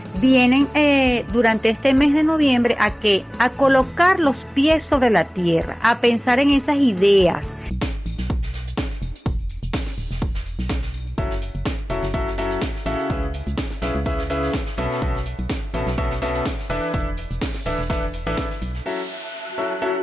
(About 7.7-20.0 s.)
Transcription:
7.71 fm bass B1, tambourine
7.81 kick, snare, tambourine, shaker
7.95 tambourine
8.06 fm bass A1, tambourine, shaker
8.18 fm bass B1, snare, tambourine
8.30 kick, tambourine, shaker
8.42 snare, tambourine
8.53 snare, tambourine, shaker
8.67 closed hi-hat, tambourine
8.77 kick, snare, tambourine, shaker
8.91 snare, tambourine
9.02 fm bass E1, tambourine, shaker
9.15 closed hi-hat, tambourine
9.26 fm bass E1, kick, tambourine, shaker
9.39 tambourine
9.50 tambourine, shaker
9.63 fm bass E1, closed hi-hat, tambourine
9.73 kick, snare, open hi-hat, tambourine
9.86 snare, tambourine
9.98 fm bass D1, tambourine, shaker
10.11 fm bass E1, snare, tambourine
10.21 kick, tambourine, shaker
10.35 snare, tambourine
10.46 tambourine, shaker
10.59 fm bass B1, snare, tambourine
10.69 kick, snare, tambourine, shaker
10.82 snare, tambourine
10.94 tambourine, shaker
11.07 tambourine
11.18 fm bass F#1, grand piano F#3 C#4 E4 F#4 A4 E5, kick, closed hi-hat, tambourine, shaker
11.30 snare, closed hi-hat, tambourine
11.42 open hi-hat, tambourine, shaker
11.55 fm bass F#1, closed hi-hat, tambourine
11.65 kick, snare, closed hi-hat, tambourine, shaker
11.79 closed hi-hat, tambourine
11.89 fm bass E1, grand piano F#3 C#4 E4 F#4 A4 E5, open hi-hat, tambourine, shaker
12.03 fm bass F#1, snare, closed hi-hat, tambourine
12.14 grand piano F#3 C#4 E4 F#4 A4 E5, kick, closed hi-hat, tambourine, shaker
12.27 snare, closed hi-hat, tambourine
12.38 grand piano F#3 C#4 E4 F#4 A4 E5, snare, open hi-hat, tambourine, shaker
12.51 closed hi-hat, tambourine
12.62 kick, snare, closed hi-hat, tambourine, shaker
12.75 snare, closed hi-hat, tambourine
12.86 fm bass A1, grand piano C#3 C#4 E4 F#4 A4 E5, open hi-hat, tambourine, shaker
12.99 closed hi-hat, tambourine
13.10 fm bass C#2, grand piano C#3 C#4 E4 G#4 B4 E5, kick, closed hi-hat, tambourine, shaker
13.23 closed hi-hat, tambourine
13.34 open hi-hat, tambourine, shaker
13.47 fm bass C#2, closed hi-hat, tambourine
13.58 kick, snare, closed hi-hat, open hi-hat, tambourine
13.70 snare, closed hi-hat, tambourine
13.82 fm bass B1, grand piano C#3 C#4 E4 G#4 B4 E5, snare, open hi-hat, tambourine, shaker
13.95 fm bass C#2, closed hi-hat, tambourine
14.06 grand piano C#3 C#4 E4 G#4 B4 E5, kick, closed hi-hat, tambourine, shaker
14.19 snare, closed hi-hat, tambourine
14.30 grand piano C#3 C#4 E4 G#4 B4 E5, open hi-hat, tambourine, shaker
14.43 snare, closed hi-hat, tambourine
14.53 kick, snare, closed hi-hat, tambourine, shaker
14.66 snare, closed hi-hat, tambourine
14.77 fm bass B1, grand piano B2 C#4 F#4 A4 B4 E5, open hi-hat, tambourine, shaker
14.91 snare, closed hi-hat, tambourine
15.02 fm bass B1, grand piano B2 C#4 F#4 A4 B4 E5, kick, closed hi-hat, tambourine, shaker
15.15 snare, closed hi-hat, tambourine
15.25 open hi-hat, tambourine, shaker
15.39 fm bass B1, closed hi-hat, tambourine
15.49 kick, snare, closed hi-hat, tambourine, shaker
15.63 closed hi-hat, tambourine
15.74 fm bass A1, grand piano B2 C#4 F#4 A4 B4 E5, open hi-hat, tambourine, shaker
15.86 fm bass B1, snare, closed hi-hat, tambourine
15.98 grand piano B2 C#4 F#4 A4 B4 E5, kick, closed hi-hat, tambourine, shaker
16.10 snare, closed hi-hat, tambourine
16.22 grand piano B2 C#4 F#4 A4 B4 E5, snare, open hi-hat, tambourine, shaker
16.35 closed hi-hat, tambourine
16.45 kick, snare, closed hi-hat, tambourine, shaker
16.59 snare, closed hi-hat, tambourine
16.69 fm bass E1, grand piano E3 D4 E4 A4 B4 E5, open hi-hat, tambourine, shaker
16.82 closed hi-hat, tambourine
16.93 fm bass E1, grand piano E3 D4 E4 A4 B4 E5, kick, closed hi-hat, tambourine, shaker
17.07 closed hi-hat, tambourine
17.17 open hi-hat, tambourine, shaker
17.31 fm bass E1, closed hi-hat, tambourine
17.41 kick, snare, closed hi-hat, open hi-hat, tambourine
17.54 snare, closed hi-hat, tambourine
17.66 fm bass D1, grand piano E3 D4 E4 A4 B4 E5, open hi-hat, tambourine, shaker
17.78 fm bass E1, snare, closed hi-hat, tambourine
17.90 grand piano E3 D4 E4 A4 B4 E5, kick, snare, closed hi-hat, tambourine, shaker
18.03 closed hi-hat, tambourine
18.13 open hi-hat, tambourine, shaker
18.26 fm bass A1, grand piano E3 D4 E4 A4 B4 E5, snare, closed hi-hat, tambourine
18.37 kick, snare, closed hi-hat, tambourine, shaker
18.51 snare, closed hi-hat, tambourine
18.62 fm bass B1, open hi-hat, tambourine, shaker
18.75 snare, closed hi-hat, tambourine
18.86 grand piano F#3 C#4 E4 F#4 A4 E5, ambient pad C#4, analog synth pad E5 A5 F#6, downlifter
18.98 ambient pad F#4
19.58 grand piano F#3 C#4 E4 F#4 A4 E5
19.82 grand piano F#3 C#4 E4 F#4 A4 E5

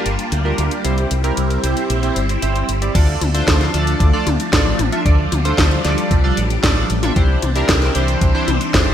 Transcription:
Already playing: string machine G3 A#3 D4 F4 A5
0.06 fingered electric bass G1, closed hi-hat
0.19 closed hi-hat
0.32 fingered electric bass D2, closed hi-hat
0.45 analog polysynth D4 F4 G4 A#4
0.58 fingered electric bass D2, closed hi-hat
0.71 closed hi-hat
0.84 fingered electric bass C2, analog polysynth C4 E4 G4 C5, string machine C4 E4, closed hi-hat
0.98 closed hi-hat
1.11 fingered electric bass C2, closed hi-hat
1.24 analog polysynth C4 E4 G4 A#4, closed hi-hat
1.37 fingered electric bass C2, closed hi-hat
1.50 closed hi-hat
1.63 fingered electric bass C2, analog polysynth C4 E4 G4 C5, closed hi-hat
1.77 closed hi-hat
1.90 fingered electric bass A#1, closed hi-hat
2.03 analog polysynth C4 E4 G4 C5, closed hi-hat
2.16 fingered electric bass G1, closed hi-hat
2.29 closed hi-hat
2.42 fingered electric bass G1, analog polysynth C4 E4 G4 C5, closed hi-hat
2.56 closed hi-hat
2.69 fingered electric bass G1, closed hi-hat
2.82 analog polysynth C4 E4 G4 D5, closed hi-hat
2.95 fingered electric bass D2, string machine F3 A3 D4, analog polysynth D4 F4 A4 D5, kick, closed hi-hat, crash
3.21 fingered electric bass D2, closed hi-hat, high tom
3.34 analog polysynth D4 F4 A4 C5, closed hi-hat
3.48 fingered electric bass D2, kick, snare, closed hi-hat
3.61 snare, closed hi-hat
3.74 fingered electric bass D2, analog polysynth D4 F4 A4 D5, closed hi-hat
3.87 closed hi-hat
4.00 fingered electric bass D2, kick, closed hi-hat
4.13 analog polysynth D4 F4 A4 D5
4.27 fingered electric bass D2, closed hi-hat, high tom
4.40 closed hi-hat
4.53 fingered electric bass A1, analog polysynth D4 F4 A4 D5, kick, snare, closed hi-hat
4.79 fingered electric bass A1, closed hi-hat, high tom
4.92 analog polysynth D4 F4 A4 E5, closed hi-hat
5.05 fingered electric bass D2, string machine G3, analog polysynth D4 F4 A4 D5, kick, closed hi-hat
5.32 fingered electric bass D2, closed hi-hat, high tom
5.45 analog polysynth D4 F4 A4 C5, closed hi-hat
5.58 fingered electric bass D2, kick, snare, closed hi-hat
5.71 closed hi-hat
5.84 fingered electric bass D2, analog polysynth D4 F4 A4 D5, snare, closed hi-hat
5.98 closed hi-hat
6.11 fingered electric bass C2, kick, closed hi-hat
6.24 analog polysynth D4 F4 A4 D5
6.37 fingered electric bass A1, closed hi-hat
6.50 closed hi-hat
6.63 fingered electric bass A1, analog polysynth D4 F4 A4 D5, kick, snare, closed hi-hat
6.90 fingered electric bass A1, closed hi-hat
7.03 analog polysynth D4 F4 A4 E5, closed hi-hat, high tom
7.16 fingered electric bass C2, string machine E3 C4, analog polysynth D4 E4 G4 C5, kick, closed hi-hat
7.42 fingered electric bass C2, closed hi-hat, high tom
7.56 analog polysynth D4 E4 G4 A#4, closed hi-hat
7.69 fingered electric bass C2, kick, snare, closed hi-hat
7.82 snare, closed hi-hat
7.95 fingered electric bass C2, analog polysynth D4 E4 G4 C5, closed hi-hat
8.08 closed hi-hat
8.21 fingered electric bass C2, kick, closed hi-hat
8.35 analog polysynth D4 E4 G4 C5
8.48 fingered electric bass C2, closed hi-hat, high tom
8.61 closed hi-hat
8.74 fingered electric bass G1, analog polysynth D4 E4 G4 C5, kick, snare, closed hi-hat

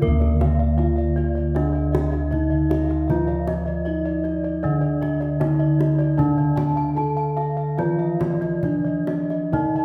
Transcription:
Already playing: kettle gongs D3
0.00 bronze metallophone A#3 A#4, kettle gongs A#4 F5, kendang low
0.07 kettle gongs D2
0.20 bronze metallophone A#4, kettle gongs D5, kendang slap
0.40 kettle gongs F5, bronze metallophone F5, kendang slap, kendang high, kendang low
0.59 kettle gongs D5, bronze metallophone F5
0.77 kettle gongs D#4 F5, bronze metallophone F4 F5, kendang slap
0.96 kettle gongs D5, bronze metallophone F5
1.16 bronze metallophone D5, kettle gongs F5, kendang slap
1.35 bronze metallophone D5, kettle gongs D5
1.55 bronze metallophone D3 D4 D5, kettle gongs D#5, kendang high
1.73 bronze metallophone D5, kettle gongs F5
1.92 bronze metallophone D#5, kettle gongs D#5, kendang slap, kendang high, kendang low
2.11 bronze metallophone D#5, kettle gongs F5, kendang slap
2.31 bronze metallophone D#4 D#5, kettle gongs D#4 D#5, kendang slap, kendang low
2.50 bronze metallophone D#5, kettle gongs F5
2.70 kettle gongs D#5, bronze metallophone F5, kendang slap, kendang high
2.88 bronze metallophone F5, kettle gongs F5, kendang slap
3.08 bronze metallophone F3 F4 F5, kettle gongs F4 D#5, kendang low
3.27 kettle gongs D5, bronze metallophone F5, kendang slap
3.47 bronze metallophone D#5, kettle gongs D#5, kendang slap, kendang high, kendang low
3.66 kettle gongs D5, bronze metallophone D#5
3.85 kettle gongs D#4 D#5, bronze metallophone D#4 D#5, kendang slap
4.05 kettle gongs D5, bronze metallophone D#5
4.24 bronze metallophone D5, kettle gongs D#5, kendang slap
4.44 kettle gongs D5, bronze metallophone D5
4.63 bronze metallophone D3 D4 D5, kettle gongs D3 D#5
4.81 kettle gongs D5, bronze metallophone D5
5.01 bronze metallophone D#5, kettle gongs D#5, kendang slap, kendang low
5.20 kettle gongs D5, bronze metallophone D#5, kendang slap
5.40 bronze metallophone D#4 D#5, kettle gongs D#4 D#5, kendang slap, kendang high, kendang low
5.59 kettle gongs D5, bronze metallophone D#5
5.79 bronze metallophone D5, kettle gongs D#5, kendang slap, kendang high
5.99 bronze metallophone D5, kettle gongs D5, kendang slap
6.17 bronze metallophone D3 D4 D5, kettle gongs D4 A5, kendang low
6.38 bronze metallophone D5, kettle gongs F5
6.56 kettle gongs A5, bronze metallophone A5, kendang slap, kendang high, kendang low
6.76 kettle gongs F5, bronze metallophone A5
6.95 kettle gongs D#4 A5, bronze metallophone A4 A5, kendang slap
7.17 kettle gongs F5, bronze metallophone A5
7.37 bronze metallophone F5, kettle gongs A5, kendang slap
7.57 bronze metallophone F5, kettle gongs F5
7.78 kettle gongs D#3 D5, bronze metallophone F3 F4 F5, kendang high
7.99 kettle gongs D#5, bronze metallophone F5
8.20 kettle gongs D5, bronze metallophone D5, kendang slap, kendang high, kendang low
8.41 bronze metallophone D5, kettle gongs D#5, kendang slap
8.63 bronze metallophone D4 D5, kettle gongs D#4 D5, kendang slap, kendang low
8.85 bronze metallophone D5, kettle gongs D#5
9.07 kettle gongs D5, bronze metallophone D#5, kendang slap, kendang high
9.30 bronze metallophone D#5, kettle gongs D#5, kendang slap
9.53 bronze metallophone D#3 D#4 D#5, kettle gongs D#4 D5, kendang low
9.76 bronze metallophone D#5, kettle gongs A5

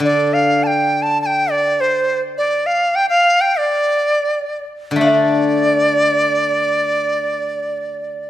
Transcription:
0.00 guzheng D3
0.05 dizi D5
0.33 dizi F5
0.63 dizi G5 A5
1.02 dizi A5
1.22 dizi A5
1.26 dizi G5
1.51 dizi D5
1.81 dizi C5
2.38 dizi D5
2.66 dizi F5
2.95 dizi G5
3.09 dizi F5
3.41 dizi G5
3.58 dizi D5
4.91 guzheng D3
4.96 guzheng A3
5.01 guzheng D4, dizi F5
5.08 dizi D5

